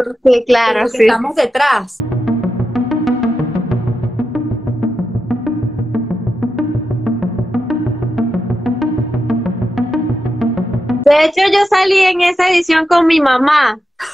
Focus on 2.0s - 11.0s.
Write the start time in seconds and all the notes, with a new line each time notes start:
2.12 B2
2.27 A#3
2.43 F#3
2.59 B2
2.75 B3
2.91 D#4
3.07 B3
3.23 A#3
3.39 D#3
3.55 F#3
3.71 B2
3.87 B2
4.03 B2
4.19 B3
4.35 D#4
4.51 B2
4.67 B2
4.83 A#3
4.99 F#3
5.15 B2
5.31 B3
5.47 D#4
5.63 B2
5.78 B2
5.94 A#3
6.10 F#3
6.27 B2
6.43 B3
6.59 D#4
6.75 B2
6.90 B2
7.06 A#3
7.22 F#3
7.38 B2
7.54 B3
7.70 D#4
7.86 B2
8.02 B2
8.18 A#3
8.34 F#3
8.50 B2
8.66 B3
8.82 D#4
8.98 B2
9.14 B2
9.30 A#3
9.46 F#3
9.61 B2
9.77 B3
9.93 D#4
10.09 B2
10.25 B2
10.41 A#3
10.57 F#3
10.73 B2
10.89 B3